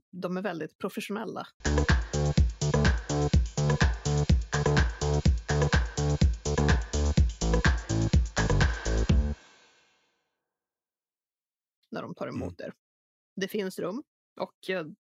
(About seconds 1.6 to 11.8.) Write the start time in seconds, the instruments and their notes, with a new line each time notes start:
1.65 analog synth bass D2, clap, open hi-hat, ride, cabasa
1.78 cross-stick, closed hi-hat, cabasa
1.89 kick, clap, closed hi-hat, ride, cabasa
2.02 closed hi-hat
2.13 analog synth bass D2, open hi-hat, ride, cabasa
2.26 closed hi-hat, cabasa
2.37 kick, closed hi-hat, ride, cabasa
2.50 closed hi-hat
2.61 analog synth bass D2, open hi-hat, ride, cabasa
2.74 analog synth bass D2, cross-stick, closed hi-hat, cabasa
2.85 kick, clap, closed hi-hat, ride, cabasa
2.98 closed hi-hat
3.09 analog synth bass D2, open hi-hat, ride, cabasa
3.22 closed hi-hat, cabasa
3.33 kick, closed hi-hat, ride, cabasa
3.46 open hi-hat
3.57 analog synth bass D2, open hi-hat, ride, cabasa
3.70 cross-stick, closed hi-hat, cabasa
3.81 kick, clap, closed hi-hat, ride, cabasa
3.94 closed hi-hat
4.05 analog synth bass D2, open hi-hat, ride, cabasa
4.18 closed hi-hat, cabasa
4.29 kick, closed hi-hat, ride, cabasa
4.42 closed hi-hat
4.53 analog synth bass D2, clap, open hi-hat, ride, cabasa
4.66 analog synth bass D2, cross-stick, closed hi-hat, cabasa
4.77 kick, clap, closed hi-hat, ride, cabasa
4.90 closed hi-hat
5.01 analog synth bass D2, open hi-hat, ride, cabasa
5.14 closed hi-hat, cabasa
5.25 kick, closed hi-hat, ride, cabasa
5.38 closed hi-hat
5.49 analog synth bass D2, clap, open hi-hat, ride, cabasa
5.62 cross-stick, closed hi-hat, cabasa
5.73 kick, clap, closed hi-hat, ride, cabasa
5.86 closed hi-hat
5.97 analog synth bass D2, open hi-hat, ride, cabasa
6.10 closed hi-hat, cabasa
6.21 kick, closed hi-hat, ride, cabasa
6.34 closed hi-hat
6.45 analog synth bass D2, open hi-hat, ride, cabasa
6.58 analog synth bass D2, cross-stick, closed hi-hat, cabasa
6.69 kick, clap, closed hi-hat, ride, cabasa
6.82 closed hi-hat
6.93 analog synth bass D2, open hi-hat, ride, cabasa
7.06 closed hi-hat, cabasa
7.17 kick, closed hi-hat, ride, cabasa
7.29 open hi-hat
7.41 analog synth bass A1, open hi-hat, ride, cabasa
7.54 cross-stick, closed hi-hat, cabasa
7.65 kick, clap, closed hi-hat, ride, cabasa
7.78 closed hi-hat, cabasa
7.89 analog synth bass A1, open hi-hat, ride, cabasa
8.02 closed hi-hat, cabasa
8.13 kick, closed hi-hat, ride, cabasa
8.26 closed hi-hat, cabasa
8.37 analog synth bass A1, clap, open hi-hat, ride, cabasa
8.50 analog synth bass G1, cross-stick, closed hi-hat, cabasa
8.61 kick, clap, closed hi-hat, cabasa
8.74 closed hi-hat, cabasa
8.85 analog synth bass A1, open hi-hat, ride, cabasa
8.98 closed hi-hat, cabasa
9.09 analog synth bass D2, kick